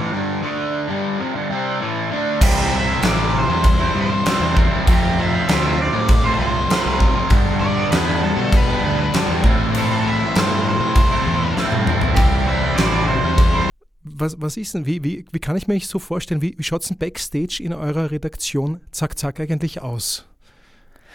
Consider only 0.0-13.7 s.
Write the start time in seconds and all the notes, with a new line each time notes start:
Already playing: A2
0.00 E3
0.12 G2 D3 G3
0.42 D3 A3 D4
0.88 G2 D3 G3
1.19 F2 C3
1.35 G2 D3
1.50 C3 G3 C4
1.81 A2 E3 A3
2.12 D3 A3 D4
2.41 C2 C3 E3 G3 C4 E4 G4, kick, crash
2.72 E3 G3 C4 E4 E5
2.87 G3 C4 E4
3.02 A1 C3 E3 G3 C4 E4, snare, crash
3.08 D5
3.18 G3 C4 E4
3.34 E3 G3 C4 E4, muted overdriven electric guitar stroke
3.39 C5
3.48 E2 G3 C4 E4, muted overdriven electric guitar stroke
3.64 kick, crash
3.79 G3 C4 E4
3.94 G2 E3 G3 C4 E4
4.01 C5
4.10 G3 C4 E4, muted overdriven electric guitar stroke
4.25 C3 E3 G3 C4 E4, snare, crash
4.40 E2
4.55 E3 G3 C4 E4, kick
4.70 G3 C4 E4
4.85 F2 C3 F3 A3 C4 F4, kick, crash
4.92 G4
5.17 F3 A3 C4 F4 E5
5.33 F3 A3 C4 F4
5.48 D2 F2 C3 F3 A3 C4 F4, snare, crash
5.62 A3 C4 F4
5.78 F3 A3 C4 F4 D5, muted overdriven electric guitar stroke
5.93 A2 A3 C4 F4, muted overdriven electric guitar stroke
6.09 kick, crash
6.24 F3 A3 C4 F4 C5
6.39 C2 F3 A3 C4 F4 C5
6.54 A3 C4 F4, muted overdriven electric guitar stroke
6.68 F2 C3 F3 A3 C4 F4, snare, crash
6.81 B4
6.86 C2
7.00 F3 A3 C4 F4, kick
7.13 F3 A3 C4 F4
7.30 G2 D3 G3 B3 D4 G4, kick, crash
7.61 D3 G3 B3 D4 D5
7.76 G3 B3 D4 G4
7.91 E2 G2 D3 G3 B3 D4 G4 B4, snare, crash
8.06 G3 B3 D4
8.22 G3 B3 D4 G4 A4, muted overdriven electric guitar stroke
8.36 B2 G3 B3 D4, muted overdriven electric guitar stroke
8.52 kick, crash
8.57 B4
8.68 G3 B3 D4 G4
8.83 D2 D3 G3 B3 D4
8.98 G3 B3 D4, muted overdriven electric guitar stroke
9.12 G2 D3 G3 B3 D4, snare, crash
9.18 G4
9.28 E2
9.43 A2 E3 A3 C4 E4, kick
9.57 A3 C4 E4
9.71 A2 E3 A3 C4 E4, crash
9.78 A4
10.02 E3 A3 C4 E4
10.08 E5
10.19 A3 C4 E4
10.32 G2 A2 E3 A3 C4 E4, snare, crash
10.38 C5
10.48 A3 C4 E4
10.65 E3 A3 C4 C5, muted overdriven electric guitar stroke
10.69 E4
10.80 C3 A3 C4 E4, muted overdriven electric guitar stroke
10.95 kick, crash
11.10 A3 C4 E4
11.25 E2 E3 A3 C4 E4
11.39 A3 C4 E4, muted overdriven electric guitar stroke
11.55 A2 E3 A3 C4 E4, snare
11.72 G2, high tom
11.86 E3 A3 C4 E4, mid tom
12.00 A3 C4 E4, floor tom
12.14 C2 C3 E3 G3 C4 E4 G4, kick, crash
12.46 E3 G3 C4 E4 E5
12.62 G3 C4 E4
12.76 A1 C3 E3 G3 C4 E4 D5, snare, crash
12.92 G3 C4 E4
13.07 E3 G3 C4 E4 C5, muted overdriven electric guitar stroke
13.23 E2 G3 C4 E4, muted overdriven electric guitar stroke
13.38 kick, crash
13.55 G3 C4 E4